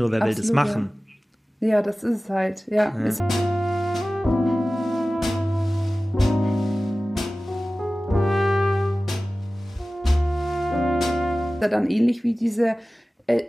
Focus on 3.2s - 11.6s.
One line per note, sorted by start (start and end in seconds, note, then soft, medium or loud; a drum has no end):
3.20 4.22 G2 medium
3.20 4.23 G3 soft
3.20 4.25 A#3 soft
3.20 4.25 C4 soft
3.20 4.27 D4 soft
3.20 3.31 F4 medium
3.20 4.26 F4 soft
3.29 4.04 F4 medium
3.29 brush sweep soft
3.29 snare soft
3.29 hi-hat pedal medium
3.94 snare soft
4.02 4.26 G4 medium
4.24 5.18 A2 medium
4.24 6.19 G3 soft
4.24 6.20 B3 soft
4.24 6.16 C4 soft
4.24 4.32 D#4 soft
4.24 6.20 E4 soft
4.24 brush sweep soft
4.31 6.22 E4 medium
5.22 6.15 G2 medium
5.22 brush sweep soft
5.22 snare soft
5.22 hi-hat pedal soft
6.14 8.10 F#3 soft
6.14 8.11 C4 soft
6.19 7.12 G#2 medium
6.19 8.10 D4 soft
6.19 brush sweep soft
6.19 snare soft
6.24 8.15 D#4 soft
7.15 8.08 F#2 medium
7.15 7.78 F4 soft
7.15 brush sweep soft
7.15 snare soft
7.15 hi-hat pedal soft
7.48 7.98 F#4 soft
7.79 8.30 G#4 soft
8.08 9.70 G2 medium
8.08 11.61 G3 soft
8.08 10.72 D4 soft
8.08 11.61 A#4 soft
8.13 11.61 F4 soft
8.13 9.06 G4 loud
8.13 brush sweep soft
9.08 brush sweep soft
9.08 snare soft
9.08 hi-hat pedal soft
9.75 muted upright bass stroke soft
9.80 11.61 F4 medium
10.04 11.61 D2 medium
10.04 brush sweep soft
10.04 snare soft
10.71 11.61 F3 soft
10.71 11.61 C4 soft
10.71 11.61 D4 soft
11.01 brush sweep soft
11.01 snare soft
11.01 hi-hat pedal soft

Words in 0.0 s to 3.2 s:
nur, wer Absolut, will das machen? Ja. ja, das ist es halt. Ja, ja, ist